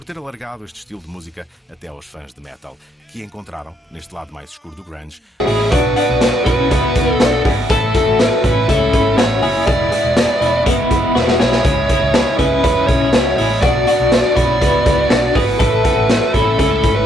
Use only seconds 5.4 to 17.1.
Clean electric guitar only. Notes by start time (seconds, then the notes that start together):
5.47 E4 G#4
5.72 D4 F#4
5.96 D4 F#4
6.46 C#4 E4
6.71 B3 E4
7.21 D4 F#4
7.45 E4 G#4
7.70 E4 A4
7.95 F#4 A4
8.44 C#4 E4
8.69 C#4 E4
9.18 C#4 F#4
9.42 E4 G#4
9.67 E4 G#4
9.92 E4 G#4
10.41 C#4 E4
10.66 B3 E4
11.15 B3 F#4
11.40 E4 G#4
11.65 E4 G#4
11.90 E4 G#4
12.39 C#4 E4
12.63 C#4 E4
13.13 C#4 F#4
13.38 E4 G#4
13.63 D4 F#4
13.87 D4 F#4
14.36 C#4 E4
14.61 B3 E4
15.11 D4 F#4
15.36 E4 G#4
15.59 E4 A4
15.84 F#4 A4
16.34 C#4 E4
16.59 C#4 E4